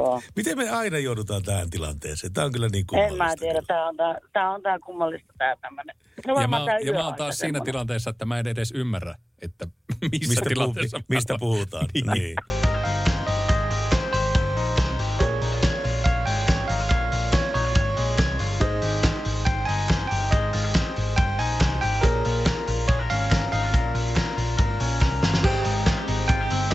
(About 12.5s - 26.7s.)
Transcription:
Already playing: G#1 G#3 G4 G#4 C5
12.63 G#1 A#4 D#5, kick, hi-hat pedal, ride
12.74 C5
12.84 G1 D#4 F5, open hi-hat
13.06 C5, kick, snare, clap, hi-hat pedal, ride
13.27 G1 G4 D#5, open hi-hat
13.48 G#1 G#3 C5 D#5, kick, hi-hat pedal, ride
13.70 G#1 G4, open hi-hat
13.91 C5, kick, snare, clap, hi-hat pedal, ride
14.13 G#1 G4 C5, open hi-hat
14.35 G1 C5, kick, hi-hat pedal, ride
14.57 A#1 D#4, open hi-hat
14.77 C2 C5, kick, snare, clap, hi-hat pedal, ride
14.99 G#1 G4, open hi-hat
15.19 A#1 A#2 G#4 A#4 C#5, kick, hi-hat pedal, ride
15.41 A#1 D#4, open hi-hat
15.53 F4
15.62 C#5, kick, snare, clap, hi-hat pedal, ride
15.84 A#1 F4, open hi-hat
16.04 A#1 C#5 F5, kick, hi-hat pedal, ride
16.26 G#1 G#3 G5, open hi-hat
16.48 C#5, kick, snare, clap, hi-hat pedal, ride
16.68 G#1 D#4 F5, open hi-hat
16.80 F4
16.89 A#1 A#2 C#5 F5, kick, hi-hat pedal, ride
17.12 A#1 F4, open hi-hat
17.33 C#5, kick, snare, clap, hi-hat pedal, ride
17.54 A#1 D#4 C#5, open hi-hat
17.65 F4
17.75 G#1 C#5, kick, hi-hat pedal, ride
17.97 A#1 G#3, open hi-hat
18.18 C2 C#5, kick, snare, clap, hi-hat pedal, ride
18.39 G1 F4, open hi-hat
18.60 G#1 G#3 D#4 G#4 C5 D#5, kick, hi-hat pedal, ride
18.82 G#1 G4, open hi-hat
19.03 C5, kick, snare, clap, hi-hat pedal, ride
19.25 G#1, open hi-hat
19.45 G#1 C5 G5, kick, hi-hat pedal, ride
19.65 G1 D#4 G#5, open hi-hat
19.89 C5, kick, snare, clap, ride
20.08 G4 G5, open hi-hat
20.12 G1
20.31 G#1 G#3 C5 D#5, kick, hi-hat pedal, ride
20.53 G#1 F4, open hi-hat
20.64 G4
20.74 C5, kick, snare, clap, hi-hat pedal, ride
20.96 G#1, open hi-hat
21.16 G1 C5 G5, kick, hi-hat pedal, ride
21.38 A#1 D#4 G#5, open hi-hat
21.60 C2 C5, kick, snare, clap, hi-hat pedal, ride
21.81 G#1 G4 G5, open hi-hat
22.01 A#1 A#2 G#4 A#4 C#5, kick, hi-hat pedal, ride
22.25 A#1 F4, open hi-hat
22.46 A#4, kick, snare, clap, hi-hat pedal, ride
22.67 A#1 F4, open hi-hat
22.88 A#1 G#4 C#5, kick, hi-hat pedal, ride
22.99 A#4
23.10 G#1 C#4 F5, open hi-hat
23.31 A#4, kick, snare, clap, hi-hat pedal, ride
23.52 G#1 D#4 F5, open hi-hat
23.63 F4
23.73 A#1 A#2 A#4, kick, hi-hat pedal, ride
23.94 A#1 F4, open hi-hat
24.16 A#4, kick, snare, clap, hi-hat pedal, ride
24.37 A#1 F4, open hi-hat
24.58 G#1 A#4, kick, hi-hat pedal, ride
24.80 A#1 C#4, open hi-hat
25.01 C2 A#4, kick, snare, clap
25.22 G1 F4, snare
25.34 snare
25.42 G#1 G#3 C4 G4 G#4 C5 G5, kick, splash
25.64 G#1 D#4, open hi-hat
25.86 F4, kick, snare, clap, hi-hat pedal, ride
25.97 G4
26.08 G#1 D#4, open hi-hat
26.28 G#1 F4 G5, kick, hi-hat pedal, ride
26.41 G4
26.50 G1 C4, open hi-hat
26.71 D#5, ride

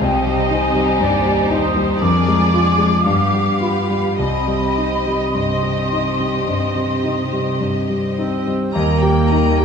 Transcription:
0.01 C2 C3 D#4 G4 C5 D#5 G5
0.26 G3
0.51 D#4 G#5
0.75 G3
1.01 D#2 G2 D5
1.26 G3
1.51 D#4 C5 D#6
1.76 G3
2.02 F2 D4 G#4 A#4 D5 D6
2.28 G#3
2.53 F4 G#4
2.78 G#3
3.06 G2 B3 G4 F5
3.33 G3
3.61 F4 B5
3.89 G3
4.18 C2 C3 C4 G4 D#5 B5
4.48 G3
4.78 D#4
5.07 G3
5.34 G2 C4 G4 D#5 C6
5.63 G3
5.93 D#4
6.20 G3
6.48 G2
6.76 G3
7.04 D#4
7.33 G3
7.60 G2
7.90 G3
8.17 C4 D#4 C5
8.47 G3
8.73 D#2 D#3 G3 A#3 A#4 D#5 G5 A#5
9.01 A#3 G4 A#4 G5
9.30 G3 D#4 D#5 A#5
9.58 A#3 G4 A#4 G5

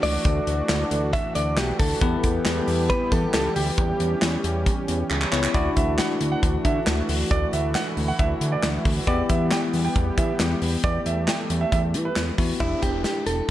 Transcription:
Already playing: E3 A3 D4 E4 F#4 A4
0.03 C#2 D5, open hi-hat
0.25 D2, kick, closed hi-hat
0.47 D2, closed hi-hat
0.69 D2, snare, clap, closed hi-hat
0.91 D2, closed hi-hat
1.13 E5, kick, closed hi-hat
1.35 D2 D5, closed hi-hat
1.57 B1 G4, snare, clap, closed hi-hat
1.79 D2 A4, kick, open hi-hat
2.01 E2 G3 B3 E4 G4 B4, kick, closed hi-hat
2.24 E2, kick, closed hi-hat
2.45 E2, snare, clap, closed hi-hat
2.68 E2, open hi-hat
2.90 B4, kick, closed hi-hat
3.12 E2 A4, kick, closed hi-hat
3.34 C#2 A4, snare, clap, closed hi-hat
3.56 D2 G4, open hi-hat
3.78 E2 C#4, kick, closed hi-hat
4.00 E2, closed hi-hat
4.22 E2, snare, clap, closed hi-hat
4.44 E2, closed hi-hat
4.66 kick, closed hi-hat
4.88 E2, closed hi-hat
5.10 C#2, clap
5.21 clap
5.32 C#2 B3 E4 G4 C#5, clap
5.43 clap
5.54 D2 E3 A3 D4 E4 F#4 D5, kick, closed hi-hat
5.76 D2 E5, kick, closed hi-hat
5.98 F#5, snare, clap, closed hi-hat
6.21 D2, closed hi-hat
6.32 F#5
6.43 D2, kick, closed hi-hat
6.65 D3 E5, kick, closed hi-hat
6.87 D2, snare, clap, closed hi-hat
7.09 D2, open hi-hat
7.31 D2 E4 D5, kick, closed hi-hat
7.53 D2 E5, closed hi-hat
7.75 F#5, snare, clap, closed hi-hat
7.97 D2, open hi-hat
8.08 F#5
8.19 D2 E5, kick, closed hi-hat
8.41 D3, closed hi-hat
8.52 D5
8.63 D2, snare, clap, closed hi-hat
8.85 D2, kick, open hi-hat
9.07 E2 G3 B3 E4 G4 D5, kick
9.29 E2 E5, kick, closed hi-hat
9.51 G5, snare, clap, closed hi-hat
9.73 E2, open hi-hat
9.85 G5
9.96 E2, kick, closed hi-hat
10.18 E3 E5, kick, closed hi-hat
10.40 E2, snare, clap, closed hi-hat
10.62 E2, open hi-hat
10.84 E2 A3 D5, kick, closed hi-hat
11.06 E2 E5, closed hi-hat
11.28 G5, snare, clap, closed hi-hat
11.50 E2, closed hi-hat
11.61 E5
11.72 E2 E5, kick, closed hi-hat
11.94 E3, closed hi-hat
12.05 B4
12.16 E2, snare, clap, closed hi-hat
12.38 E2 B3 E4 F#4, kick, open hi-hat
12.60 E1 D4 E4 G4, kick, closed hi-hat, downlifter
12.82 E1 G4, kick, closed hi-hat
13.04 G4, snare, closed hi-hat
13.26 E1 A4, closed hi-hat

